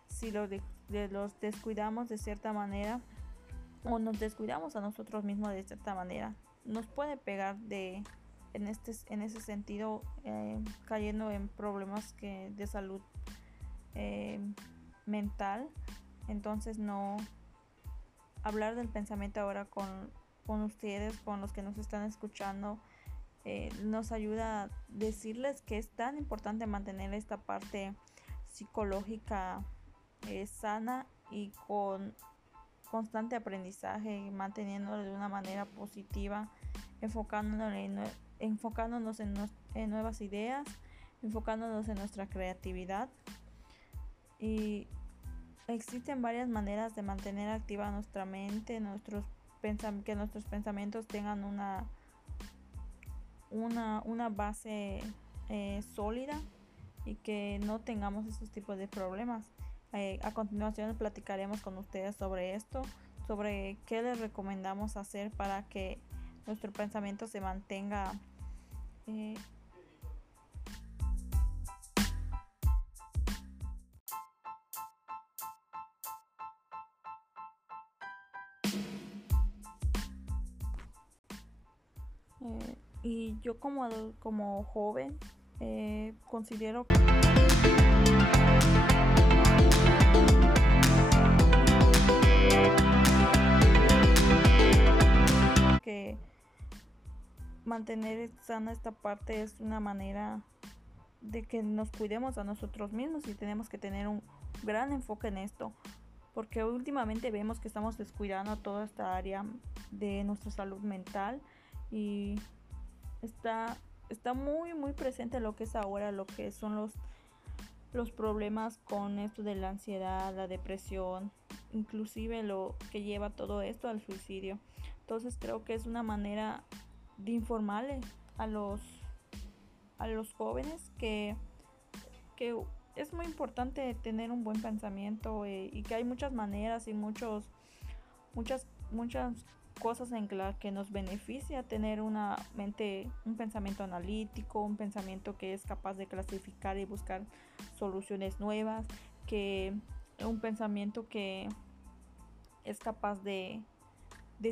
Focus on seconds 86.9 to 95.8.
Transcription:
Already playing: F1 C3 F3 A3 C4 E4 F4 A4 E5
86.94 F3, muted clean electric guitar stroke, kick, closed hi-hat
87.08 C4 E4 A4
87.22 F1 C4 E4 A4, closed hi-hat
87.36 C4 E4 F4 C5, kick
87.50 muted clean electric guitar stroke, snare, clap, closed hi-hat
87.64 F3 C4 E4 F4 A4
87.78 C2 C4 E4 A4, kick, closed hi-hat
87.92 E4, muted clean electric guitar stroke
88.06 A4, muted clean electric guitar stroke, closed hi-hat
88.20 F5, muted clean electric guitar stroke
88.33 F1 F3 C4 E4 A4, closed hi-hat
88.47 C4 E4 A4
88.61 E4, snare, clap, closed hi-hat
88.75 A4, muted clean electric guitar stroke
88.89 F1 C4 D4 E4 A4 F5, closed hi-hat
89.03 muted clean electric guitar stroke
89.17 F3 C4 E4 F4 A4, muted clean electric guitar stroke, kick, closed hi-hat
89.31 C4 E4 A4
89.44 F1 C4 E4 A4, closed hi-hat
89.58 C4 E4 F4 A4, muted clean electric guitar stroke, kick
89.72 muted clean electric guitar stroke, snare, clap, closed hi-hat
89.86 F3 C4 E4 A4
90.00 C2 C4 E4 A4, kick, closed hi-hat
90.14 C4 E4 F4 A4, muted clean electric guitar stroke
90.28 A4, muted clean electric guitar stroke, kick, closed hi-hat
90.42 F5, muted clean electric guitar stroke
90.56 F1 F3 C4 E4 A4, kick, closed hi-hat
90.70 C4 E4 A4
90.84 E4, snare, clap, closed hi-hat
90.97 A4, muted clean electric guitar stroke
91.11 F1 F5, closed hi-hat
91.25 muted clean electric guitar stroke
91.39 E3 G3 C4 E4 G4 B4, muted clean electric guitar stroke, kick, closed hi-hat
91.53 B3 E4 G4 B4
91.67 C2 C4 E4 G4 B4, closed hi-hat
91.81 C4 E4 G4 B4, kick
91.95 muted clean electric guitar stroke, snare, clap, closed hi-hat
92.08 E3 C4 E4 G4 B4
92.22 G2 B3 E4 G4 B4, kick, closed hi-hat
92.36 C4, muted clean electric guitar stroke
92.50 G4, muted clean electric guitar stroke, closed hi-hat
92.64 E5, muted clean electric guitar stroke
92.78 C2 E3 E4 G4 B4, closed hi-hat
92.92 B3 E4 G4 B4
93.06 C4, snare, clap, closed hi-hat
93.20 G4, muted clean electric guitar stroke
93.33 C2 E4 G4 B4 E5, closed hi-hat
93.48 muted clean electric guitar stroke
93.61 E3 C4 E4 G4 A4, muted clean electric guitar stroke, kick, closed hi-hat
93.75 B3 E4 G4 B4
93.89 C2 C4 E4 G4 B4, closed hi-hat
94.03 C4 E4 G4 B4, kick
94.17 muted clean electric guitar stroke, snare, clap, closed hi-hat
94.30 E3 E4 G4 B4
94.44 G2 B3 E4 G4 B4, kick, closed hi-hat
94.59 C4 E4 G4 A4, muted clean electric guitar stroke
94.73 G4, muted clean electric guitar stroke, kick, closed hi-hat
94.86 E5, muted clean electric guitar stroke
95.00 C2 E3 E4 G4 B4, kick, closed hi-hat
95.14 B3 E4 G4 B4
95.28 C4, snare, clap, closed hi-hat
95.42 G4, muted clean electric guitar stroke
95.56 C2 E5, closed hi-hat
95.70 muted clean electric guitar stroke

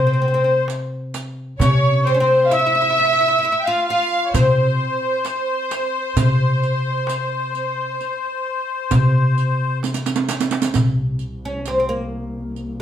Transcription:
Already playing: C3 C5
0.07 C4
0.13 C4
0.22 C4, darbuka ka
0.28 C4
0.34 C4
0.44 C4
0.68 riq, darbuka tek
1.14 riq, darbuka tek
1.59 C3 C#4 C#5, riq, darbuka dum
2.04 C4 C5, riq, darbuka ka
2.14 C#4
2.20 C4 C5
2.45 F5
2.51 E4 E5, riq, darbuka tek
2.59 E4
2.66 E4
2.75 E4
2.82 E4
2.90 E4
2.96 E4, riq
3.05 E4
3.13 E4
3.21 E4
3.28 E4
3.39 E4
3.43 E4, riq, darbuka ka
3.52 E4
3.59 G5
3.64 F4 F5
3.86 F4 F5
4.25 C#5
4.33 C3 C4 C5, riq, darbuka dum
4.80 darbuka ka
5.25 riq, darbuka tek
5.71 riq, darbuka tek
6.16 C3, riq, darbuka dum
6.62 riq, darbuka ka
7.07 riq, darbuka tek
7.53 riq, darbuka ka
8.00 riq, darbuka ka
8.91 C3, riq, darbuka dum
9.37 riq, darbuka ka
9.83 riq, darbuka tek
9.94 riq, darbuka ka
10.06 riq, darbuka tek
10.16 riq, darbuka ka
10.29 riq, darbuka tek
10.40 riq, darbuka ka
10.51 riq, darbuka tek
10.62 riq, darbuka ka
10.73 C2 C3, riq, darbuka dum
11.19 riq
11.45 C#4
11.65 C4, riq, darbuka tek
11.80 C4
11.89 A#3
12.56 riq, darbuka ka

